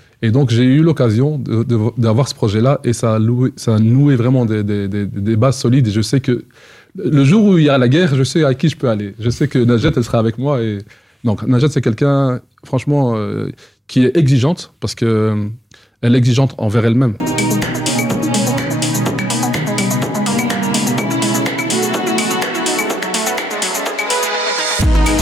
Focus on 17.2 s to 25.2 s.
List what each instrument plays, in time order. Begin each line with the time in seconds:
Already playing: analog synth pad B2 D#3 D#4, synth drone B2, analog polysynth B3 D#4, violin section D#4, ambient pad D#4, riser
17.26 synth arpeggio sound D#4, ambient pad G#5, shaker
17.34 synth arpeggio sound G#3, ambient pad B5, open hi-hat, claves
17.51 synth arpeggio sound G#3, shaker
17.62 synth arpeggio sound B4, finger snap, kick, shaker
17.75 synth arpeggio sound D#4, shaker
17.86 analog polysynth A#3 C#4, violin section C#4, synth arpeggio sound D#4, open hi-hat
17.99 synth arpeggio sound G#4, claves, shaker
18.10 synth arpeggio sound G#3, kick, shaker
18.23 synth arpeggio sound D#4, shaker
18.34 synth arpeggio sound G#3, open hi-hat
18.47 synth arpeggio sound B3, shaker
18.58 synth arpeggio sound B4, finger snap, kick, claves, shaker
18.71 synth arpeggio sound D#4, shaker
18.82 synth arpeggio sound D#4, open hi-hat
18.95 synth arpeggio sound G#3, shaker
19.06 analog synth pad C#3, synth arpeggio sound G#4, kick, shaker
19.19 synth arpeggio sound G3, finger snap, claves, shaker
19.30 synth arpeggio sound A#3, open hi-hat
19.43 synth arpeggio sound B3, shaker
19.54 synth arpeggio sound D#3, finger snap, kick, shaker
19.67 synth arpeggio sound G#3, shaker
19.78 synth arpeggio sound G3, open hi-hat, claves
19.91 synth arpeggio sound G#3, shaker
20.02 synth arpeggio sound G#4, kick, shaker
20.15 synth arpeggio sound G#3, shaker
20.26 analog polysynth G3 A#3, synth arpeggio sound A#3, violin section A#3, open hi-hat
20.39 synth arpeggio sound B3, claves, shaker
20.50 synth arpeggio sound A#3, finger snap, kick, shaker
20.63 synth arpeggio sound A#3, shaker
20.74 synth arpeggio sound G#3, open hi-hat
20.87 synth arpeggio sound B3, shaker
20.98 synth arpeggio sound G#3, analog polysynth C#4 E4, violin section E4, analog synth pad A4, kick, claves, shaker
21.11 ambient pad C#4, synth arpeggio sound E4, shaker
21.22 synth arpeggio sound G#3, ambient pad E5, open hi-hat
21.28 ambient pad A4
21.35 synth arpeggio sound G#3, shaker
21.46 synth arpeggio sound B4, finger snap, kick, shaker
21.59 synth arpeggio sound E4, ambient pad A5, claves, shaker
21.70 analog polysynth A3 F#4, synth arpeggio sound D#4, violin section F#4, open hi-hat
21.83 synth arpeggio sound G#4, shaker
21.94 synth arpeggio sound G#3, kick, shaker
22.07 synth arpeggio sound E4, shaker
22.18 synth arpeggio sound G#3, open hi-hat, claves
22.31 synth arpeggio sound B3, shaker
22.42 synth arpeggio sound B4, finger snap, kick, shaker
22.55 synth arpeggio sound E4, shaker
22.66 synth arpeggio sound D#4, open hi-hat
22.79 synth arpeggio sound G#3, claves, shaker
22.90 synth arpeggio sound G#4, kick, shaker
23.03 synth arpeggio sound F#3, finger snap, shaker
23.14 synth arpeggio sound A3, open hi-hat
23.27 synth arpeggio sound B3, shaker
23.38 synth arpeggio sound D#3, finger snap, kick, claves, shaker
23.51 synth arpeggio sound G#3, shaker
23.62 synth arpeggio sound F#3, open hi-hat
23.75 synth arpeggio sound G#3, shaker
23.86 synth arpeggio sound G#4, kick, reverse cymbal, shaker
23.99 synth arpeggio sound G#3, claves, shaker
24.10 synth arpeggio sound F#3, analog polysynth G#4 B4, violin section B4, open hi-hat
24.23 synth arpeggio sound G#3, shaker
24.34 synth arpeggio sound G#3
24.47 synth arpeggio sound G#3, high tom
24.58 synth arpeggio sound D#4, mid tom
24.71 synth arpeggio sound G#3, mid tom
24.82 synth drone B2 D#3, analog synth pad D#3 D#4 D#5, synth arpeggio sound G#3, analog polysynth B3 D#4, violin section D#4, kick, crash, shaker
24.95 detuned saw bass G#1, synth arpeggio sound D#4, shaker
25.06 detuned saw bass G#2, synth arpeggio sound G#3, snare, open hi-hat, claves, shaker
25.18 detuned saw bass G#1, snare, shaker